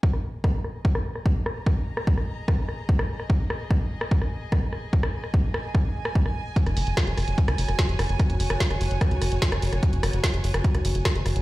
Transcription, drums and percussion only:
0.03 kick loud
0.13 cross-stick soft
0.44 kick loud
0.44 cross-stick medium
0.64 cross-stick soft
0.85 kick loud
0.95 cross-stick medium
1.15 cross-stick soft
1.26 kick loud
1.46 cross-stick medium
1.66 kick loud
1.66 cross-stick soft
1.97 cross-stick medium
2.07 kick loud
2.17 cross-stick soft
2.48 kick loud
2.48 cross-stick medium
2.69 cross-stick soft
2.89 kick loud
2.99 cross-stick medium
3.20 cross-stick soft
3.30 kick loud
3.50 cross-stick medium
3.71 kick loud
3.71 cross-stick soft
4.01 cross-stick medium
4.11 kick loud
4.22 cross-stick soft
4.52 kick loud
4.52 cross-stick medium
4.73 cross-stick soft
4.93 kick loud
5.03 cross-stick medium
5.24 cross-stick soft
5.34 kick loud
5.54 cross-stick medium
5.75 kick loud
5.75 cross-stick soft
6.05 cross-stick medium
6.15 kick loud
6.26 cross-stick soft
6.56 kick loud
6.56 closed hi-hat medium
6.66 cross-stick soft
6.66 closed hi-hat medium
6.77 open hi-hat loud
6.87 closed hi-hat medium
6.97 kick loud
6.97 cross-stick medium
6.97 snare loud
6.97 closed hi-hat medium
7.07 closed hi-hat medium
7.17 cross-stick soft
7.17 open hi-hat medium
7.28 closed hi-hat medium
7.38 kick loud
7.38 closed hi-hat medium
7.48 cross-stick medium
7.48 closed hi-hat medium
7.58 open hi-hat loud
7.68 cross-stick soft
7.68 closed hi-hat medium
7.79 kick loud
7.79 snare loud
7.79 closed hi-hat medium
7.89 closed hi-hat soft
7.99 cross-stick medium
7.99 open hi-hat medium
8.09 closed hi-hat soft
8.20 kick loud
8.20 cross-stick soft
8.20 closed hi-hat medium
8.30 closed hi-hat soft
8.40 open hi-hat loud
8.50 cross-stick medium
8.50 closed hi-hat medium
8.60 kick loud
8.60 snare loud
8.60 closed hi-hat medium
8.71 cross-stick soft
8.71 closed hi-hat medium
8.81 open hi-hat medium
8.91 closed hi-hat soft
9.01 kick loud
9.01 cross-stick medium
9.01 closed hi-hat medium
9.11 closed hi-hat soft
9.22 cross-stick soft
9.22 open hi-hat loud
9.32 closed hi-hat medium
9.42 kick loud
9.42 snare loud
9.42 closed hi-hat medium
9.52 cross-stick medium
9.52 closed hi-hat medium
9.62 open hi-hat medium
9.73 cross-stick soft
9.73 closed hi-hat soft
9.83 kick loud
9.83 closed hi-hat medium
9.93 closed hi-hat medium
10.03 cross-stick medium
10.03 open hi-hat medium
10.13 closed hi-hat medium
10.24 kick loud
10.24 cross-stick soft
10.24 snare loud
10.24 closed hi-hat medium
10.34 closed hi-hat medium
10.44 open hi-hat medium
10.54 cross-stick medium
10.54 closed hi-hat medium
10.64 kick loud
10.64 closed hi-hat medium
10.75 cross-stick soft
10.75 closed hi-hat medium
10.85 open hi-hat loud
10.95 closed hi-hat medium
11.05 kick loud
11.05 cross-stick medium
11.05 snare loud
11.05 closed hi-hat medium
11.15 closed hi-hat medium
11.26 cross-stick soft
11.26 open hi-hat medium
11.36 closed hi-hat medium

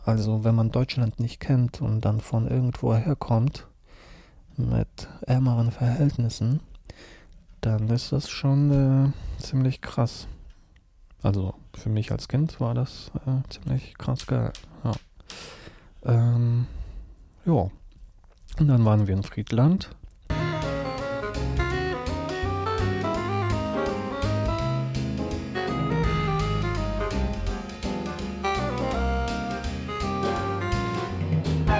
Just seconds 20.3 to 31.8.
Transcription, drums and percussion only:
20.62 kick soft
20.62 hi-hat pedal medium
20.62 ride medium
20.98 kick soft
20.98 ride medium
21.34 kick soft
21.34 hi-hat pedal medium
21.34 ride medium
21.57 kick medium
21.57 ride soft
21.70 kick soft
21.70 ride medium
22.06 kick soft
22.06 hi-hat pedal medium
22.06 ride medium
22.29 ride medium
22.43 kick soft
22.78 kick soft
22.78 hi-hat pedal medium
22.78 ride medium
23.01 ride soft
23.14 kick soft
23.14 ride medium
23.50 kick soft
23.50 hi-hat pedal medium
23.50 ride medium
23.86 kick soft
23.86 ride medium
24.22 kick soft
24.22 snare soft
24.22 hi-hat pedal medium
24.22 ride medium
24.45 kick medium
24.45 ride medium
24.58 kick soft
24.58 ride medium
24.94 kick soft
24.94 hi-hat pedal medium
24.94 ride medium
25.17 ride soft
25.31 kick soft
25.31 ride medium
25.67 hi-hat pedal medium
25.67 high tom soft
25.79 high tom medium
25.91 high tom medium
26.03 kick medium
26.03 crash medium
26.39 kick soft
26.39 hi-hat pedal medium
26.39 ride medium
26.62 ride soft
26.75 kick soft
26.75 ride medium
27.10 kick soft
27.10 hi-hat pedal medium
27.10 ride medium
27.33 ride medium
27.46 kick soft
27.46 ride medium
27.69 ride medium
27.83 kick soft
27.83 hi-hat pedal medium
27.83 ride medium
28.06 ride medium
28.19 kick soft
28.19 ride medium
28.55 kick soft
28.55 hi-hat pedal medium
28.55 ride medium
28.77 ride medium
28.91 kick soft
28.91 ride medium
29.27 kick soft
29.27 hi-hat pedal medium
29.27 ride medium
29.51 ride medium
29.64 kick soft
29.64 ride medium
30.00 kick soft
30.00 hi-hat pedal medium
30.00 ride medium
30.23 snare medium
30.23 ride medium
30.36 kick soft
30.36 ride medium
30.72 kick soft
30.72 hi-hat pedal medium
30.72 ride medium
30.84 snare soft
30.94 snare soft
30.94 ride medium
31.20 high tom medium
31.32 high tom medium
31.44 snare medium
31.44 hi-hat pedal medium
31.67 kick medium
31.67 crash medium

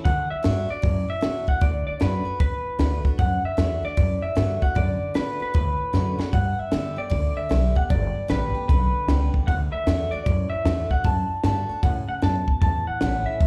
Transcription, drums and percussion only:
0.05 kick loud
0.05 open hi-hat medium
0.44 snare loud
0.44 open hi-hat medium
0.83 kick loud
0.83 open hi-hat medium
1.23 snare loud
1.23 open hi-hat soft
1.48 kick medium
1.61 kick loud
1.61 open hi-hat medium
2.01 snare loud
2.01 open hi-hat medium
2.40 kick loud
2.40 open hi-hat soft
2.79 snare loud
2.79 open hi-hat medium
3.05 kick medium
3.19 kick loud
3.19 open hi-hat medium
3.58 snare loud
3.58 open hi-hat soft
3.97 kick loud
3.97 open hi-hat medium
4.37 snare loud
4.37 open hi-hat medium
4.62 kick medium
4.76 kick loud
4.76 open hi-hat medium
5.15 snare loud
5.15 open hi-hat medium
5.55 kick loud
5.55 open hi-hat medium
5.94 snare medium
6.20 snare medium
6.33 kick loud
6.33 open hi-hat medium
6.72 snare loud
6.72 open hi-hat medium
7.11 kick loud
7.11 open hi-hat medium
7.51 snare loud
7.51 open hi-hat medium
7.76 kick medium
7.90 kick loud
7.90 open hi-hat medium
8.30 snare loud
8.30 open hi-hat medium
8.69 kick loud
8.69 open hi-hat medium
9.08 snare loud
9.08 open hi-hat medium
9.34 kick medium
9.48 kick loud
9.48 open hi-hat soft
9.87 snare loud
9.87 open hi-hat medium
10.26 kick loud
10.26 open hi-hat medium
10.65 snare loud
10.65 open hi-hat medium
10.91 kick medium
11.05 kick loud
11.05 open hi-hat medium
11.44 snare loud
11.44 open hi-hat medium
11.83 kick loud
11.83 open hi-hat soft
12.22 snare loud
12.22 open hi-hat medium
12.48 kick medium
12.62 kick loud
12.62 open hi-hat medium
13.01 snare loud
13.01 open hi-hat medium
13.40 kick loud
13.40 open hi-hat soft

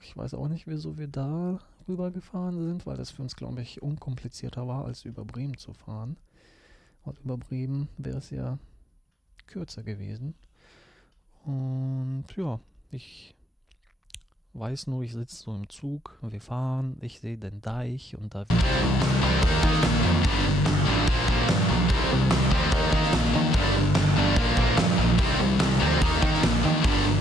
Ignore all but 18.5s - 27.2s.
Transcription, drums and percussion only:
18.60 kick loud
18.60 open hi-hat medium
19.01 snare loud
19.01 open hi-hat medium
19.43 kick loud
19.43 open hi-hat medium
19.63 kick medium
19.73 snare soft
19.83 snare loud
19.83 open hi-hat medium
20.24 kick loud
20.24 open hi-hat medium
20.66 snare loud
20.66 open hi-hat medium
21.08 kick loud
21.08 open hi-hat medium
21.28 kick loud
21.48 snare loud
21.48 open hi-hat medium
21.90 kick loud
21.90 open hi-hat medium
22.30 snare loud
22.30 open hi-hat medium
22.51 kick medium
22.71 kick loud
22.71 open hi-hat medium
22.93 kick medium
23.03 snare soft
23.13 snare loud
23.13 open hi-hat medium
23.53 kick loud
23.53 open hi-hat medium
23.95 snare loud
23.95 open hi-hat medium
24.36 kick loud
24.36 open hi-hat soft
24.57 kick medium
24.77 snare loud
24.77 open hi-hat medium
25.18 kick loud
25.18 open hi-hat medium
25.60 snare loud
25.60 open hi-hat medium
26.01 kick loud
26.01 open hi-hat medium
26.22 kick medium
26.34 snare soft
26.43 snare loud
26.43 open hi-hat medium
26.84 kick loud
26.84 open hi-hat medium

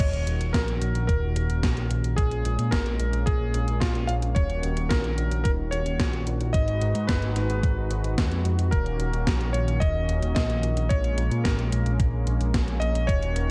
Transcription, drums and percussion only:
0.00 kick loud
0.00 closed hi-hat medium
0.00 crash medium
0.13 closed hi-hat soft
0.27 closed hi-hat medium
0.41 closed hi-hat medium
0.54 kick loud
0.54 snare loud
0.54 closed hi-hat medium
0.68 closed hi-hat soft
0.82 closed hi-hat medium
0.95 closed hi-hat medium
1.09 kick loud
1.09 closed hi-hat medium
1.36 closed hi-hat medium
1.50 closed hi-hat soft
1.63 kick loud
1.63 snare loud
1.63 closed hi-hat medium
1.77 closed hi-hat soft
1.91 closed hi-hat medium
2.04 closed hi-hat soft
2.18 kick loud
2.18 closed hi-hat medium
2.31 closed hi-hat soft
2.45 closed hi-hat medium
2.59 closed hi-hat medium
2.72 kick loud
2.72 snare loud
2.72 closed hi-hat medium
2.86 closed hi-hat soft
3.00 closed hi-hat medium
3.13 closed hi-hat medium
3.27 kick loud
3.27 closed hi-hat medium
3.54 closed hi-hat medium
3.68 closed hi-hat soft
3.82 kick loud
3.82 snare loud
3.82 closed hi-hat medium
3.95 closed hi-hat soft
4.09 closed hi-hat medium
4.22 closed hi-hat medium
4.36 kick loud
4.36 closed hi-hat medium
4.50 closed hi-hat soft
4.63 closed hi-hat medium
4.77 closed hi-hat medium
4.91 kick loud
4.91 snare loud
4.91 closed hi-hat medium
5.04 closed hi-hat soft
5.18 closed hi-hat medium
5.31 closed hi-hat medium
5.45 kick loud
5.45 closed hi-hat medium
5.72 closed hi-hat medium
5.86 closed hi-hat medium
6.00 kick loud
6.00 snare loud
6.00 closed hi-hat medium
6.13 closed hi-hat soft
6.27 closed hi-hat medium
6.41 closed hi-hat soft
6.54 kick loud
6.54 closed hi-hat medium
6.68 closed hi-hat soft
6.81 closed hi-hat medium
6.95 closed hi-hat soft
7.09 kick loud
7.09 snare loud
7.09 closed hi-hat medium
7.22 closed hi-hat soft
7.36 snare soft
7.36 closed hi-hat medium
7.50 closed hi-hat medium
7.63 kick loud
7.63 closed hi-hat medium
7.91 closed hi-hat medium
8.04 closed hi-hat soft
8.18 kick loud
8.18 snare loud
8.18 closed hi-hat medium
8.32 closed hi-hat soft
8.45 closed hi-hat medium
8.59 closed hi-hat soft
8.72 kick loud
8.72 closed hi-hat medium
8.86 closed hi-hat soft
9.00 closed hi-hat medium
9.13 closed hi-hat soft
9.27 kick loud
9.27 snare loud
9.27 closed hi-hat medium
9.41 closed hi-hat soft
9.54 closed hi-hat medium
9.68 closed hi-hat soft
9.81 kick loud
9.81 closed hi-hat medium
10.09 closed hi-hat medium
10.22 closed hi-hat soft
10.36 kick loud
10.36 snare loud
10.36 closed hi-hat medium
10.50 closed hi-hat soft
10.63 closed hi-hat medium
10.77 closed hi-hat soft
10.90 kick loud
10.90 closed hi-hat medium
11.04 closed hi-hat soft
11.18 closed hi-hat medium
11.31 closed hi-hat soft
11.45 kick loud
11.45 snare loud
11.45 closed hi-hat medium
11.59 closed hi-hat soft
11.72 closed hi-hat medium
11.86 closed hi-hat soft
12.00 kick loud
12.00 closed hi-hat medium
12.27 closed hi-hat medium
12.41 closed hi-hat soft
12.54 kick loud
12.54 snare loud
12.54 closed hi-hat medium
12.68 closed hi-hat soft
12.82 closed hi-hat medium
12.95 closed hi-hat soft
13.09 kick loud
13.09 closed hi-hat medium
13.23 closed hi-hat soft
13.36 closed hi-hat medium

